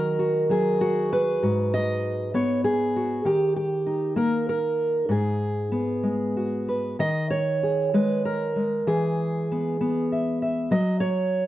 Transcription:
Already playing: D#3 F#3 F#4 A#4 D#5
0.19 F#4
0.49 F#3 G#4
0.81 F#4
1.13 B4
1.43 G#2 F#4
1.74 D#5
2.34 B3 C#5
2.64 G#4
2.96 F#4
3.25 D#3 G4
3.56 G4
3.86 D#4
4.16 A#3 A#4
4.49 A#4
5.09 G#2 G#4
5.72 B3
6.03 G#3
6.37 F#4
6.69 B4
6.99 D#3 D#5
7.30 C#5
7.63 G#4
7.94 G#3 B4
8.25 A#4
8.56 G#3
8.87 E3 G#4
9.52 B3
9.81 B3
10.12 E5
10.42 E5
10.71 F#3 D#5
11.00 C#5

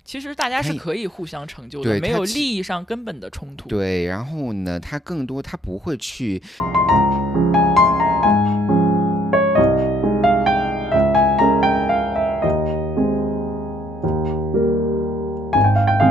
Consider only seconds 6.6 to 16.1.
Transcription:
Already playing: C2 F3 C4 G#4 A#5 C6
6.75 C6
6.89 C#2 A#5
7.34 F3 C#4 G#4
7.54 G#5
7.77 C6
8.00 A#5
8.23 G#2 G#5
8.68 F3 C#4 G#4
9.33 C#5
9.55 C2 D#5
10.03 G#3 D#4 G#4
10.24 F5
10.46 G5
10.92 C#2 E5
11.15 G#5
11.39 G#3 C#4 A#4 A#5
11.63 G5
11.89 F5
12.16 E5
12.42 D#2 D#5
12.96 G#3 C4 G#4
14.03 D#2
14.54 G3 A#3 A#4
15.53 G#1 G#5
15.64 G5
15.76 F5
15.87 G5
16.00 D#3 G#3 C4 G#4 F5

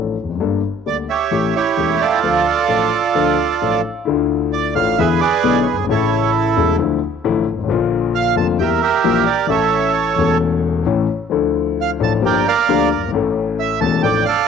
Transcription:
Already playing: A1 A2 F3 A3 D4 A4
0.24 E2
0.29 F2
0.35 F#2
0.40 G1 G2 G3 A#3 D4 A4
0.86 D2 D3 G3 A#3 D4 A4 D5
1.09 G4 C#5 E5
1.31 A1 A2 E3 A3 C#4 G4
1.56 E4 G4 C#5
1.77 E1 E2 E3 A3 C#4 G4
2.01 F4 A4 D5
2.23 D2 D3 F3 A3 D4 A4
2.68 A1 A2 F3 A3 D4 A4
3.15 D2 D3 F3 A3 D4 A4
3.62 A1 A2 F3 A3 D4 A4
4.05 D2 D3 A3 D4 E4
4.09 F4
4.53 D5
4.75 A1 A2 E3 A3 D4 F4 F5
4.98 E2 D3 E3 G#3 B3 E4 G#4 B4 E5
5.20 G#4 B4 D5
5.44 B1 B2 D3 G#3 B3 E4
5.61 C#5
5.66 B4
5.72 F#1
5.78 G1
5.84 G#1 C#3
5.89 A1 A2 E3 A3 E4 A4 C#5
6.56 E1 E2 C#3 E3 A3 E4
6.79 D2 D3 F3 A3 E4
7.24 A1 A2 D3 F3 A3 E4
7.53 G1
7.58 G#1
7.64 A1
7.68 A#1 A#2 D3 F3 A#3 F4
8.15 F5
8.36 F1 F2 D3 F3 A#3 F4 A5
8.59 E2 E3 G3 A#3 G4 A#4 E5 G5
8.81 G4 A#4 E5
9.04 A#1 A#2 E3 G3 A#3 G4
9.26 D5
9.47 A1 A2 E3 A3 C#4 E5
9.51 A4 C#5
10.16 E1 E2 E3 A3 C#4
10.20 A4
10.86 A1 A2 E3 A3 C#4 A4
11.30 D2 D3 F3 D4 E4 A4
11.81 F5
11.99 A1 A2 F3 D4 E4 A4 A5
12.22 G1 G2 F3 A#3 D4 G4 A#4 G5
12.26 D5
12.48 A#4 D5 F5
12.69 D2 D3 F3 A#3 D4 G4
12.92 D5
12.96 F#1
13.02 G1
13.08 G#1 E3
13.13 A1 A2 A3 C#4 A4
13.59 E5
13.81 E1 E2 E3 A3 C#4 A4 A5
14.03 A1 A2 F3 A3 D4 A4 D5 G5
14.25 A4 D5 F5

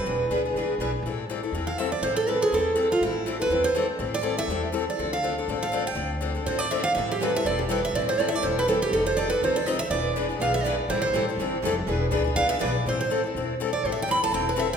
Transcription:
Already playing: B4
0.06 E1 E3 B3 D4 G#4 B4
0.30 D2 E3 B3 D4 G#4 B4
0.45 B3 D4 G#4
0.54 C2 E3 B3 D4 B4
0.59 G#4
0.78 B1 E3 B3 D4 G#4 B4
1.03 A1 E3 G3 C4 E4
1.07 A4
1.29 E3 G3 C4 E4 A4
1.43 C4 E4 A4
1.52 E2 E3 G3 C4 E4 A4
1.67 F5
1.78 E3 G3 C4 E4 A4 E5
1.92 D5
2.02 A1 E3 G3 C4 E4 A4 C5
2.16 A4
2.27 E3 G3 C4 E4 A4 B4
2.41 C4 E4 G#4 A4
2.52 E2 E3 G3 C4 E4 A4
2.76 E3 G3 C4 E4 A4
2.92 F4
3.01 A1 E3 G3 C4 E4 A4
3.26 E3 G3 C4 E4 A4
3.40 C4 E4 A4 B4
3.50 E2 E3 G3 C4 E4 A4
3.64 C5
3.75 E3 G3 C4 E4 A4
3.99 A1 E3 G3 C4 E4 A4
4.14 D5
4.21 E3 G3 C4 E4 A4
4.37 C4 E4 A4 E5
4.48 E2 E3 G3 C4 E4 A4
4.72 E3 G3 C4 E4 A4
4.90 D5
4.99 D2 D3 F3 C4 D4 A4
5.13 F5
5.23 D3 F3 C4 D4 A4
5.38 C4 D4 A4
5.48 A1 D3 F3 C4 D4 A4
5.63 F5
5.72 D3 F3 C4 D4 A4
5.87 G5
5.95 D2 D3 F3 C4 D4 A4
6.21 D3 F3 C4 D4 A4
6.35 C4 D4 A4
6.46 A1 D3 F3 C4 D4 A4 C5
6.59 D5
6.71 D3 F3 C4 D4 A4 E5
6.84 F5
6.95 A1 E3 G3 C4 E4 A4 E5
7.11 G4
7.22 E3 G3 C4 E4 A4 B4
7.35 C4 E4 A4 E5
7.45 E1 E3 G3 C4 E4 A4 D5
7.59 G4
7.69 E3 G3 C4 E4 A4 B4
7.85 E5
7.93 A1 E3 G3 C4 E4 A4 D5
8.09 C5
8.18 E3 G3 C4 E4 A4 D5
8.28 E4 A4 E5
8.33 C4 D5
8.43 E1 E3 G3 C4 E4 A4 C5
8.59 B4
8.68 E3 G3 C4 E4 A4
8.82 G4
8.92 F1 F3 C4 D#4 A4
9.06 C5
9.17 F3 C4 D#4 A4 D5
9.30 C4 D#4 A4 B4
9.42 C2 F3 C4 D#4 A4 C5
9.56 D5
9.66 F3 C4 D#4 A4 D#5
9.79 E5
9.90 E1 E3 B3 D4 G#4 B4 D5
10.16 E3 B3 D4 G#4 B4
10.29 B3 D4 G#4
10.40 B1 E3 B3 D4 G#4 B4 F5
10.54 E5
10.63 E3 B3 D4 G#4 B4 D5
10.88 A1 E3 G3 C4 E4 A4 C5
11.02 C5
11.13 A1 E3 G3 C4 E4 A4
11.29 C4 E4 A4
11.37 G1 E3 G3 C4 E4
11.42 A4
11.63 F1 E3 G3 C4 E4 A4
11.87 E1 E3 B3 D4 G#4 B4
12.11 D2 E3 B3 D4 G#4 B4
12.24 B3 D4 G#4
12.35 C2 E3 B3 D4 G#4 B4 F5
12.49 E5
12.59 B1 E3 B3 D4 G#4 B4 D5
12.86 A1 E3 G3 C4 E4 A4 C5
13.01 C5
13.10 E3 G3 C4 E4 A4
13.24 C4 E4 A4
13.35 E1 E3 G3 C4 E4 A4
13.60 E3 G3 C4 E4 A4
13.73 D5
13.84 A1 E3 G3 C4 E4 A4 C5
13.92 E5
14.02 G5
14.08 E3 G3 C4 E4 A4 B5
14.22 C4 E4 A4 A5
14.32 E1 E3 G3 C4 E4 A4 G5
14.49 B4
14.56 E3 G3 C4 E4 A4 E5

